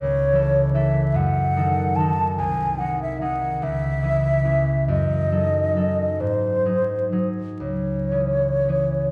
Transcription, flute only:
0.00 0.70 C#5 medium
0.75 1.18 E5 medium
1.16 1.98 F#5 medium
1.96 2.37 A5 medium
2.37 2.80 G#5 medium
2.79 2.99 F#5 medium
3.02 3.21 E5 medium
3.21 3.65 F#5 medium
3.63 4.89 E5 medium
4.90 6.22 D#5 medium
6.21 7.28 C5 medium
7.61 9.12 C#5 medium

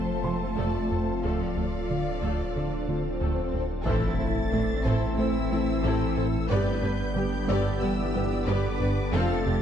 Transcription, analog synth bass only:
0.00 0.11 F3 medium
0.25 0.45 F3 medium
0.58 0.78 F2 medium
0.92 1.11 F2 medium
1.24 1.44 D2 medium
1.57 1.76 D2 medium
1.91 2.10 D3 medium
2.23 2.42 D2 medium
2.56 2.75 D3 medium
2.88 3.08 D3 medium
3.21 3.41 D2 medium
3.54 3.74 D2 medium
3.87 4.06 A2 medium
4.20 4.40 A2 medium
4.53 4.73 A3 medium
4.86 5.05 A2 medium
5.18 5.38 A3 medium
5.52 5.72 A3 medium
5.85 6.04 A2 medium
6.18 6.37 A2 medium
6.50 6.70 G2 medium
6.83 7.03 G2 medium
7.16 7.36 G3 medium
7.50 7.69 G2 medium
7.83 8.03 G3 medium
8.15 8.35 G3 medium
8.47 8.67 G2 medium
8.80 9.00 G2 medium
9.13 9.33 F2 loud
9.46 9.61 F2 medium

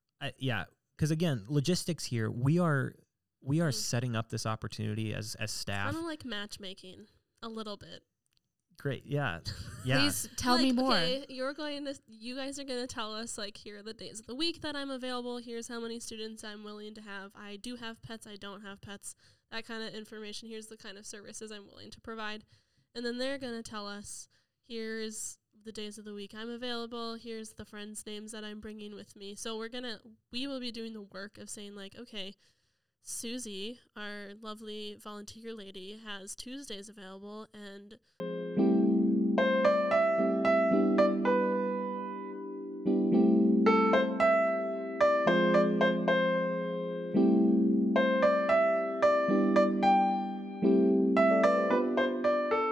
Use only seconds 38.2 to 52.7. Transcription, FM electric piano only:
38.20 38.54 F3 medium
38.20 38.54 G#3 medium
38.20 38.54 C4 medium
38.20 38.55 F4 medium
38.20 38.55 G#4 medium
38.57 40.15 G3 medium
38.57 40.15 A3 medium
38.57 40.16 C4 medium
38.57 40.16 E4 medium
38.57 40.16 G4 medium
40.18 40.70 G3 soft
40.18 40.72 A3 soft
40.18 40.72 C4 soft
40.18 40.72 E4 soft
40.18 40.72 G4 medium
40.71 42.82 G3 medium
40.71 42.82 B3 medium
40.71 42.83 D4 medium
40.71 42.83 E4 medium
40.71 42.83 G4 medium
42.86 43.11 G3 medium
42.86 43.13 B3 medium
42.86 43.13 D4 medium
42.86 43.12 E4 medium
42.86 43.13 G4 medium
43.12 45.23 G3 medium
43.12 45.23 A3 medium
43.12 45.23 C4 medium
43.12 45.24 E4 medium
43.12 45.24 G4 medium
45.26 47.11 F3 medium
45.26 47.11 G#3 medium
45.26 47.11 C4 medium
45.26 47.12 F4 medium
45.26 47.12 G#4 medium
47.14 49.25 G3 medium
47.14 49.25 A3 medium
47.14 49.26 C4 medium
47.14 49.26 E4 medium
47.14 49.26 G4 medium
49.28 50.60 G3 medium
49.28 50.60 B3 medium
49.28 50.61 D4 medium
49.28 50.61 E4 medium
49.28 50.61 G4 medium
50.62 51.68 G3 medium
50.62 51.68 A3 medium
50.62 51.68 C4 medium
50.62 51.69 E4 medium
50.62 51.17 G4 medium
51.30 51.43 A4 medium
51.30 51.43 D5 medium
51.44 51.57 B4 medium
51.44 51.57 E5 medium
51.57 51.71 G4 medium
51.57 51.83 C5 medium
51.70 52.71 B3 medium
51.70 52.71 D4 medium
51.70 52.71 F4 medium
51.70 52.71 G4 medium

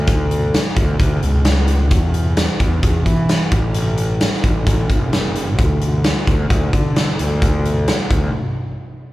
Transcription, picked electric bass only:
0.00 0.56 D2 medium
0.77 0.95 D2 medium
0.99 1.17 D2 medium
1.23 1.91 C#2 medium
1.91 2.44 E2 medium
2.60 2.78 E2 medium
2.83 3.01 E2 loud
3.06 3.41 E3 medium
3.52 4.23 A1 medium
4.44 4.62 A1 medium
4.67 4.85 A1 loud
4.90 5.58 F#1 medium
5.58 6.12 D2 loud
6.27 6.45 D2 medium
6.51 6.68 D2 loud
6.73 7.09 D3 medium
7.20 7.91 D2 medium
8.11 8.29 D2 medium

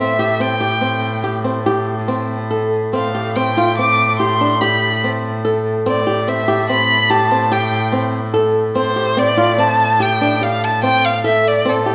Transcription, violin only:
0.00 0.42 E5 medium
0.41 1.24 G5 medium
2.94 3.37 F5 medium
3.35 3.77 G5 medium
3.78 4.17 D6 medium
4.19 4.62 C6 medium
4.61 5.03 B5 medium
5.87 6.30 D5 medium
6.28 6.69 E5 medium
6.70 7.12 B5 medium
7.10 7.54 A5 medium
7.52 7.94 G5 medium
8.76 9.21 C5 medium
9.19 9.61 D5 medium
9.59 10.03 A5 medium
10.02 10.44 G5 medium
10.43 10.65 F5 medium
10.64 10.83 A5 medium
10.84 11.06 G5 medium
11.05 11.25 F5 medium
11.27 11.49 E5 medium
11.48 11.70 D5 medium
11.69 11.94 A4 medium

